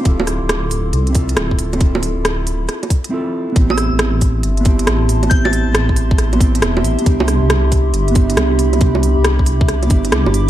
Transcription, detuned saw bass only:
X:1
M:4/4
L:1/16
Q:"Swing 16ths" 1/4=137
K:Am
V:1 name="Detuned saw bass" clef=bass
D,,,3 D,,,4- D,,, C,,4 D,,,4 | D,,,3 D,,,4- D,,, z8 | A,,,3 A,,,4- A,,, G,,,4 A,,,4 | A,,,3 A,,,4- A,,, A,,,4 E,,,2 A,,, z |
C,,3 C,,4- C,, G,,,4 C,,4 | C,,3 C,,4- C,, C,,2 G,,,2 C,, G,,,3 |]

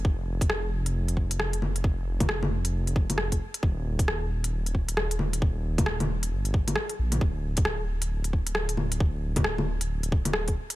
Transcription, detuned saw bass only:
X:1
M:4/4
L:1/8
Q:"Swing 16ths" 1/4=134
K:Eblyd
V:1 name="Detuned saw bass" clef=bass
F,,,6- F,,, F,,, | F,,,6- F,,, z | E,,,6- E,,, E,,, | E,,,4 G,,,2 z B,,, |
D,,,6- D,,, D,,, | D,,,6- D,,, z |]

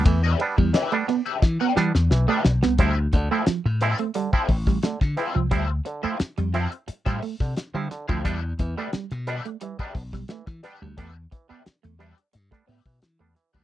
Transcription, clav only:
X:1
M:4/4
L:1/16
Q:1/4=88
K:Ddor
V:1 name="Clav"
E, [B,D] [G,B,D] z E, [G,B,D] [B,D] z3 [G,B,D] z E, [G,B,D] [B,D] z | [F,CE] z D, [F,CE] z2 [F,CE] z D, [F,CE] [CE] z D, z [F,CE] [CE] | [F,CE] z D, [F,CE] z2 [F,CE] z2 [F,CE] z D, z [F,CE] D, [F,CE] | [G,B,D] z E, [G,B,D] z2 [G,B,D] z E, [G,B,D] [B,D] z E, z [G,B,D] [B,D] |
[G,B,D] z E, [G,B,D] z2 [G,B,D] z2 [G,B,D] z E, z [G,B,D] E, [G,B,D] |]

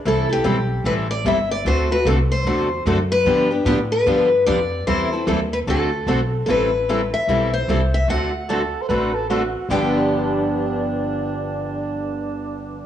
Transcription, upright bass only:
X:1
M:4/4
L:1/8
Q:"Swing" 1/4=149
K:Gmix
V:1 name="Upright bass" clef=bass
C,,2 B,,,2 A,,,2 G,,,2 | D,,2 C,,2 E,,2 ^F,,2 | G,,2 A,,2 G,,2 F,,2 | E,,2 _E,,2 D,,2 B,,,2 |
A,,,4 B,,,2 C,,2 | D,,4 A,,,4 | G,,,8- | G,,,8 |]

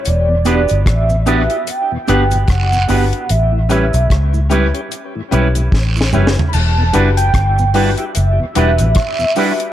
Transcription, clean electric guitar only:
X:1
M:4/4
L:1/8
Q:"Swing 16ths" 1/4=74
K:Edor
V:1 name="Clean electric guitar"
z [B,DGB] z [B,DGB] z [B,DGB] z [B,DGB] | z [G,CEB] z [G,CEB] z [G,CEB] z [G,CEB] | z [G,DEB] z [G,DEB] z [G,DEB] z [G,DEB] |]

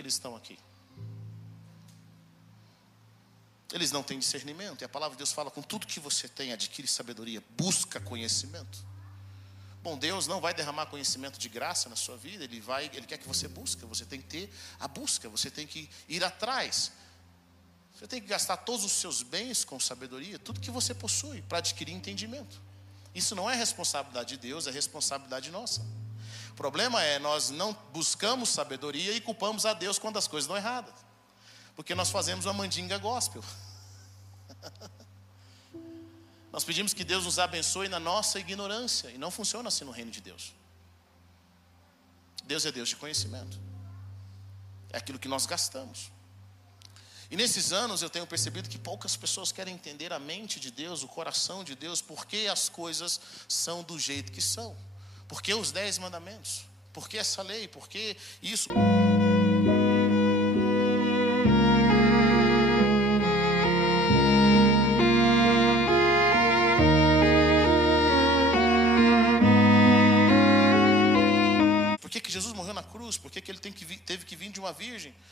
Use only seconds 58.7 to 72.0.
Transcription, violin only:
X:1
M:3/4
L:1/8
Q:1/4=68
K:Dbmix
V:1 name="Violin"
c c c c c c | B A3 A B- | B2 F2 A B | B A B2 G F |
E2 F G F E |]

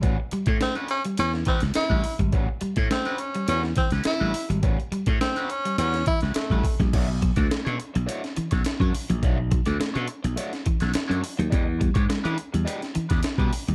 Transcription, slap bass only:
X:1
M:4/4
L:1/16
Q:1/4=105
K:Amix
V:1 name="Slap bass" clef=bass
A,,, z2 A,, z4 E,,2 z C,, z A,,, z ^G,,, | A,,, z2 A,, z4 E,,2 z C,, z A,,, z ^G,,, | A,,, z2 A,, z4 E,,2 z C,, z A,,, z _B,,, | B,,,3 D,, z B,, z B,,, z3 B,,, z F,, z _B,,, |
B,,,3 D,, z B,, z B,,, z3 B,,, z F,, z ^D,, | E,,3 ^G,, z E, z E,, z3 E,, z B,, z ^D,, |]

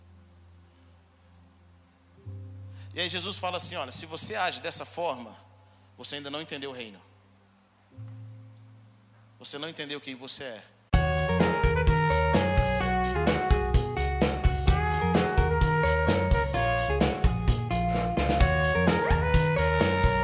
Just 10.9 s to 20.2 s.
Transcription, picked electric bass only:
X:1
M:4/4
L:1/16
Q:1/4=129
K:Ebm
V:1 name="Picked electric bass" clef=bass
E,,3 F,,2 z E,,2 E,2 E,,2 G,,2 =B,,,2 | =B,,,3 ^D,,2 z B,,,2 =B,,2 ^C,,4 C,,2 | E,,3 F,,2 z E,,2 E,2 E,,2 G,,2 D,,2 | B,,,3 D,,2 z B,,,2 B,,2 B,,,4 D,,2 |
E,,3 F,,2 z E,,2 E,2 E,,2 G,,2 =B,,,2 |]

